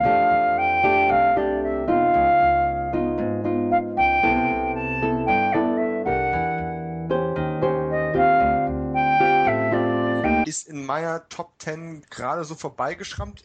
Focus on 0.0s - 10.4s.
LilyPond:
<<
  \new Staff \with { instrumentName = "Flute" } { \time 4/4 \key d \minor \tempo 4 = 115 f''4 g''4 f''8 d''8 e''8 f''8~ | f''4. r4. eis''8 g''8~ | g''4 a''4 g''8 d''8 e''8 fis''8~ | fis''4. r4. ees''8 f''8~ |
f''8 r8 g''4 e''8 d''4 g''8 | }
  \new Staff \with { instrumentName = "Nylon-string guitar" } { \time 4/4 \key d \minor << { <a d' g'>4. <a d' g'>4 <a d' g'>4 <b ees' f'>8~ | <b ees' f'>4. <b dis' eis'>4 <b dis' eis'>4. | <b e' a'>4. <b e' a'>4 <b e' a'>4 <d' g' bes'>8~ | <d' g' bes'>4. <cis' g' c''>4 <des' g' c''>4 <c' f' g'>8~ |
<c' f' g'>4. <c' f' g'>4 <c' f' g'>4 <bes ees' g'>8 | } \\ { f2 c2 | cis2 gis,2 | c2 g,2 | e2 ees2 |
d2 a2 | } >> }
  \new Staff \with { instrumentName = "Upright bass" } { \clef bass \time 4/4 \key d \minor f,16 r16 f,4. c,4. f,8 | cis,16 r16 cis,4. gis,,4. cis,8 | c,16 r16 c,4. g,4. c,8 | e,16 r16 e,4. ees,4. ees,8 |
d,16 r16 d,4. a,,4. d,8 | }
>>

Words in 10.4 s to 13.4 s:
ist in meiner Top 10 gerade so vorbeigeschrammt.